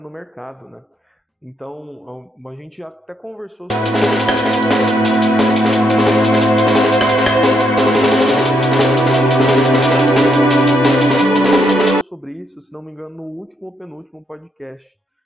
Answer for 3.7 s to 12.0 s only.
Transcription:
Already playing: A2 C4 E4 F#4 B4
3.85 closed hi-hat
3.94 snare
4.02 snare, closed hi-hat
4.11 snare, closed hi-hat
4.20 closed hi-hat
4.28 cross-stick, snare
4.37 closed hi-hat
4.45 snare
4.53 closed hi-hat
4.63 closed hi-hat
4.71 snare, closed hi-hat
4.88 closed hi-hat
5.05 closed hi-hat
5.13 closed hi-hat
5.22 closed hi-hat
5.39 snare, closed hi-hat
5.48 closed hi-hat
5.56 closed hi-hat
5.65 snare
5.73 C5, closed hi-hat
5.90 closed hi-hat
5.98 snare, closed hi-hat
6.07 snare, closed hi-hat
6.24 closed hi-hat
6.33 snare
6.41 closed hi-hat
6.58 closed hi-hat
6.67 snare
6.75 snare, closed hi-hat
6.84 snare, closed hi-hat
6.92 closed hi-hat
7.01 cross-stick, snare
7.09 closed hi-hat
7.18 snare
7.26 cross-stick, closed hi-hat
7.35 closed hi-hat
7.43 snare, closed hi-hat
7.60 closed hi-hat
7.77 snare, closed hi-hat
7.86 snare
7.94 snare, closed hi-hat
8.03 snare, closed hi-hat
8.11 snare, closed hi-hat
8.20 snare, closed hi-hat
8.28 C3 D4 G4 B4, snare, closed hi-hat
8.37 snare, closed hi-hat
8.45 closed hi-hat
8.63 closed hi-hat
8.72 snare, closed hi-hat
8.79 snare, closed hi-hat
8.97 closed hi-hat
9.06 snare
9.14 closed hi-hat
9.31 closed hi-hat
9.40 snare
9.48 snare, closed hi-hat
9.57 snare, closed hi-hat
9.65 closed hi-hat
9.74 snare
9.82 closed hi-hat
9.90 snare
9.99 closed hi-hat
10.08 closed hi-hat
10.16 snare, closed hi-hat
10.33 closed hi-hat
10.50 closed hi-hat
10.59 closed hi-hat
10.67 closed hi-hat
10.85 snare, closed hi-hat
10.93 closed hi-hat
11.01 closed hi-hat
11.10 snare
11.18 G3 F#4 A4, closed hi-hat
11.35 closed hi-hat
11.44 snare, closed hi-hat
11.53 snare, closed hi-hat
11.69 closed hi-hat
11.79 snare
11.87 closed hi-hat

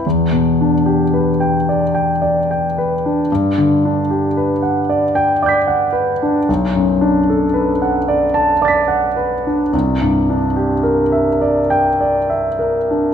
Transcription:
0.07 E2
0.32 B2
0.61 D4
0.86 G4
1.14 B4
1.40 G5
1.69 D5
1.95 G5
2.22 D5
2.51 G5
2.78 B4
3.06 D4
3.32 G2
3.58 D3
3.85 D4
4.10 G4
4.37 B4
4.63 F#5
4.89 D5
5.15 G5
5.42 D5 D6 G6
5.49 B6
5.67 F#5
5.93 B4
6.23 D4
6.49 B1
6.75 F#2
7.01 D4
7.30 A4
7.54 B4
7.82 F#5
8.08 D5
8.34 A5
8.62 D5 D6 A6
8.68 B6
8.88 F#5
9.16 B4
9.47 D4
9.73 C2
10.01 G2
10.30 D4
10.56 G4
10.83 A#4
11.12 E5
11.41 D5
11.70 G5
12.01 D5
12.30 E5
12.59 A#4
12.91 D4

